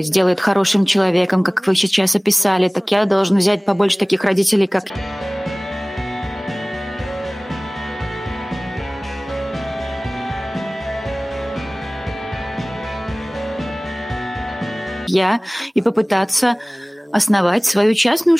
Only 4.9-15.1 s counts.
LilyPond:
<<
  \new Staff \with { instrumentName = "Lead electric guitar" } { \time 4/4 \key d \major \tempo 4 = 118 b'8 cis''8 d''4 fis''8. d''4~ d''16 | cis''4 b'4 a'8 b'4 b'8~ | b'8 cis''8 e''4 g''8. e''4~ e''16 | cis''4 b'4 a'8 b'4 b'8~ |
b'8 cis''8 d''4 fis''8. d''4~ d''16 | }
  \new Staff \with { instrumentName = "Overdriven electric guitar" } { \time 4/4 \key d \major d8 b8 a'8 fis'8 a'8 b8 fis'8 b8 | d8 b8 a'8 fis'8 a'8 b8 fis'8 cis8 | cis8 a8 g'8 e'8 g'8 a8 e'8 a8 | cis8 a8 g'8 e'8 g'8 a8 e'8 a8 |
d8 b8 a'8 fis'8 a'8 b8 fis'8 b8 | }
  \new Staff \with { instrumentName = "Picked electric bass" } { \clef bass \time 4/4 \key d \major d,8 d,8 d,8 d,8 b,8 d,8 a,8 d,8 | d,8 d,8 d,8 d,8 a,,8 d,8 b,,8 cis,8 | cis,8 cis,8 cis,8 cis,8 b,8 cis,8 g,8 cis,8 | cis,8 cis,8 cis,8 cis,8 g,,8 cis,8 b,,8 cis,8 |
d,8 d,8 d,8 d,8 b,8 d,8 a,8 d,8 | }
  \new DrumStaff \with { instrumentName = "Drums" } \drummode { \time 4/4 <cymc bd>8 hho8 <hho sn>8 hho8 <hho bd>8 <hho bd>8 <hho sn>8 hho8 | <hho bd>8 hho8 <hho sn>8 hho8 <hho bd>8 <hho bd>8 <hho sn>8 <hho bd>8 | hho8 hho8 <hho sn>8 hho8 <hho bd>8 <hho bd>8 <hho sn>8 hho8 | <hho bd>8 hho8 <hho sn>8 hho8 <hho bd>8 <hho bd>8 <hho sn>8 hho8 |
<hho bd>8 hho8 <hho sn>8 hho8 <hho bd>8 <hho bd>8 <hho sn>8 hho8 | }
>>